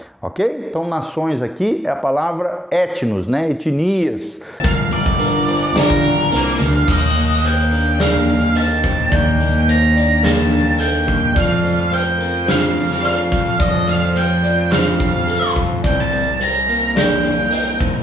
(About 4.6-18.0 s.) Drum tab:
CC |----------------|x---------------|----------------|----------------|
HH |x-x-x-x-x-x-x-x-|--x-x-x-x-x-x-x-|x-x-x-x-x-x-x-x-|x-x-x-x-x-x-x-x-|
SD |--------o-----o-|--------o-------|--------o-------|--------o--o----|
BD |o--o-----o------|o-------------o-|o-------------o-|o-------------o-|

CC |----------------|----------------|
HH |x-x-x-x-x-x-x-x-|x-x-x-x-x-x-x-x-|
SD |--------o-------|--------o-------|
BD |o---------o---o-|o-------------o-|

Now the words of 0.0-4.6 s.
Ok? Então, nações aqui é a palavra etnos, né? etnias,